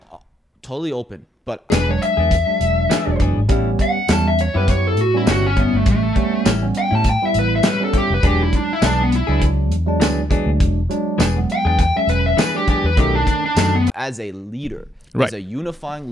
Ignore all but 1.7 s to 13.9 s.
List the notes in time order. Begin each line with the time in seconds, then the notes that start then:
1.71 E1 E3 B3 D4 G#4 B4, snare, closed hi-hat, tambourine
1.87 F#3 G#3 D4 C#5
2.02 E5, closed hi-hat
2.17 E2 B3 D4 G#4
2.31 kick, closed hi-hat
2.46 F#3 G#3 D4
2.61 E1, closed hi-hat
2.90 E3 B3 D4 G#4, snare, closed hi-hat, tambourine
3.06 E1 F#3 G#3 D4
3.19 F#1 E3 B3 D4 G#4, kick, closed hi-hat
3.37 G#1
3.48 A1 A2 G3 B3 C#4 E4, kick, closed hi-hat
3.79 F#5, kick, closed hi-hat
4.08 E2 A2 G3 B3 C#4 E4 A5, snare, closed hi-hat, tambourine
4.27 E5
4.39 C#5, closed hi-hat
4.54 F#2 G3 B3 C#4 E4 G4 B4
4.68 C#5, kick, closed hi-hat
4.87 A4
4.97 A2 F#4, closed hi-hat
5.14 G3 B3 C#4 E4
5.26 G1 A2 G3 C#4 E4, snare, closed hi-hat, tambourine
5.31 F#4
5.46 C#4
5.56 A2 G3 B3 C#4 E4, kick, closed hi-hat
5.73 G1 A3
5.86 A1, kick, closed hi-hat
5.90 A3
6.16 G3 B3 C#4, kick, closed hi-hat
6.45 A1 A2 G3 C#4 E4, snare, closed hi-hat, tambourine
6.62 G3 B3 C#4
6.75 G5, closed hi-hat
6.91 A2 G3 C#4 E4
6.95 A5
7.04 kick, closed hi-hat
7.10 G5
7.22 G3 B3 E4 E5
7.34 A1, closed hi-hat
7.39 B4
7.56 E5
7.63 A2 G3 C#4 E4, snare, closed hi-hat, tambourine
7.68 B4
7.80 G3 B3 C#4
7.85 A4
7.92 A2 G3 C#4 E4, kick, closed hi-hat
7.98 G4
8.10 F1 B4
8.22 E1 E3 F#3 G#3 B3 D4 G#4, kick, closed hi-hat
8.27 G4
8.42 E4
8.53 D4, kick, closed hi-hat
8.73 E4
8.82 B1 E3 F#3 G#3 B3 D4 G#4, snare, closed hi-hat, tambourine
8.86 D4
9.03 B3
9.12 E4, closed hi-hat
9.27 C#2 F#3 G#3 B3 D4 G#4
9.42 kick, closed hi-hat
9.71 E2, closed hi-hat
9.86 F#3 G#3 D4
10.00 D2 E3 B3 D4 G#4, snare, closed hi-hat, tambourine
10.30 E3 F#3 G#3 B3 D4 G#4, kick, closed hi-hat
10.46 D2
10.60 E1, kick, closed hi-hat
10.89 F#3 G#3 D4, closed hi-hat
11.18 E1 E3 B3 D4 G#4, snare, closed hi-hat, tambourine
11.36 F#3 G#3 B3
11.50 G5, closed hi-hat
11.65 E2 B3 D4 G#4 G5
11.79 G5, kick, closed hi-hat
11.96 F#3 G#3 C#4 E5
12.07 E1 B4, closed hi-hat
12.26 E5
12.37 E3 B3 D4 G#4 B4, snare, closed hi-hat, tambourine
12.54 F#3 G#3 D4 G4
12.67 E3 B3 D4 G4 G#4, kick, closed hi-hat
12.84 E2 B4
12.96 B1 B2 D#3 F#3 A3 C#4 D#4 G4, kick, closed hi-hat
13.15 D4
13.27 D4, kick, closed hi-hat
13.46 D4
13.56 F#2 B2 D#3 F#3 A3 C#4 D4 D#4, snare, closed hi-hat, tambourine
13.75 B3
13.87 closed hi-hat